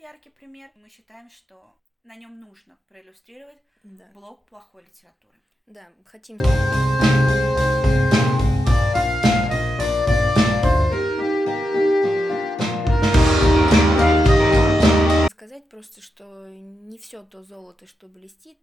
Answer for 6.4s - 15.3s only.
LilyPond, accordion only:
\new Staff \with { instrumentName = "Accordion" } { \time 4/4 \key ees \major \tempo 4 = 108 c''2.~ c''8 r8 | d''8 f''4 ees''8 d''8 d''4 c''8 | bes'8 g'8 g'2 r8 bes'8~ | bes'4. f''8 ees''4. ees''8 | }